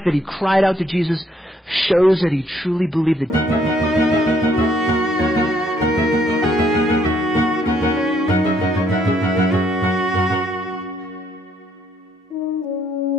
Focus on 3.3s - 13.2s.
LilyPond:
<<
  \new Staff \with { instrumentName = "Grand piano" } { \time 4/4 \key dis \phrygian \tempo 4 = 97 ais'2~ ais'8 r8 cis''4~ | cis''4 <fis' fis''>2~ <fis' fis''>8 cis''8~ | cis''2~ cis''8 r4. | r1 | }
  \new Staff \with { instrumentName = "Viola section" } { \time 4/4 \key dis \phrygian <ais' fis''>16 <gis' e''>16 <ais' fis''>16 <fis' dis''>16 <ais' fis''>16 <gis' e''>16 <ais' fis''>16 <ais' fis''>16 <gis' e''>16 r16 <ais' fis''>16 r16 <ais' fis''>16 <ais' fis''>16 r8 | <ais' fis''>16 <gis' e''>16 <ais' fis''>16 <fis' dis''>16 <ais' fis''>16 <gis' e''>16 <ais' fis''>16 <ais' fis''>16 <gis' e''>16 r16 <ais' fis''>16 r16 <ais' fis''>16 <ais' fis''>16 r8 | <ais' fis''>16 <gis' e''>16 <ais' fis''>16 <fis' cis''>16 <ais' fis''>16 <gis' e''>16 <ais' fis''>16 <ais' fis''>16 <gis' e''>16 r16 <ais' fis''>16 r16 <ais' fis''>16 <ais' fis''>16 r8 | r1 | }
  \new Staff \with { instrumentName = "Cello" } { \time 4/4 \key dis \phrygian dis'2 fis'2 | ais'4 gis'4 fis'4 cis'4 | dis'4 e'4 fis'2 | r1 | }
  \new Staff \with { instrumentName = "Ambient pad" } { \time 4/4 \key dis \phrygian <fis dis' fis' ais'>1~ | <fis dis' fis' ais'>1 | <fis cis' fis' ais'>1 | r1 | }
  \new Staff \with { instrumentName = "French horn section" } { \time 4/4 \key dis \phrygian r1 | r1 | r1 | r2 r8 dis'8 cis'4 | }
  \new Staff \with { instrumentName = "Cello section" } { \clef bass \time 4/4 \key dis \phrygian dis,16 dis,16 dis,16 dis,16 dis,16 dis,16 dis,16 dis,16 dis,16 r16 dis,16 r16 dis,16 dis,16 r8 | dis,16 dis,16 dis,16 dis,16 dis,16 dis,16 dis,16 dis,16 dis,16 r16 dis,16 r16 dis,16 dis,16 r8 | fis,16 fis,16 fis,16 fis,16 fis,16 fis,16 fis,16 fis,16 fis,16 r16 fis,16 r16 fis,16 fis,16 r8 | r1 | }
>>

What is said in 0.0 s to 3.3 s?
that he cried out to Jesus shows that he truly believed that